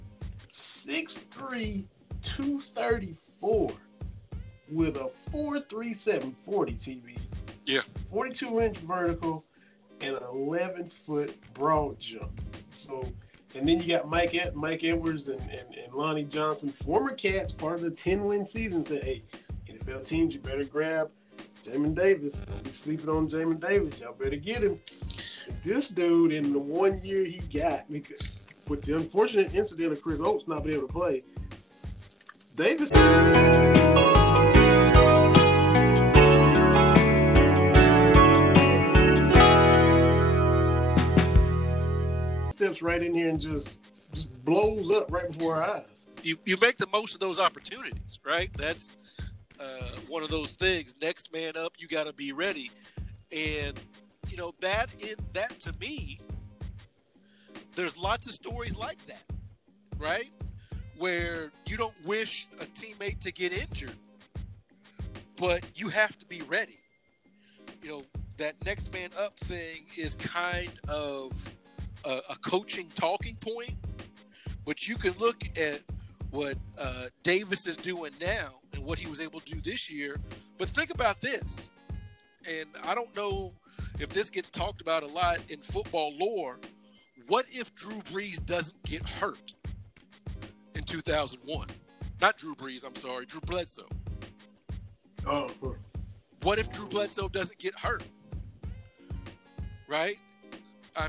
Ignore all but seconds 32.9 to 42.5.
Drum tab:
RD |----------------|----------------|x---------------|
HH |x-xxx-xxx-xxx-xx|x-xxxxxxx-xxx-xx|----------------|
SD |----o-o-----o---|----o-------o---|--------oo------|
BD |o-----o-o-o-----|o-----o-o-o---o-|o---------o-----|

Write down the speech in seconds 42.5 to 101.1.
steps right in here and just just blows up right before our eyes. You, you make the most of those opportunities, right? That's uh, one of those things. Next man up, you got to be ready and you know that in that to me there's lots of stories like that right where you don't wish a teammate to get injured but you have to be ready you know that next man up thing is kind of a, a coaching talking point but you can look at what uh, davis is doing now and what he was able to do this year but think about this and I don't know if this gets talked about a lot in football lore. What if Drew Brees doesn't get hurt in 2001? Not Drew Brees, I'm sorry, Drew Bledsoe. Oh, what if Drew Bledsoe doesn't get hurt? Right? I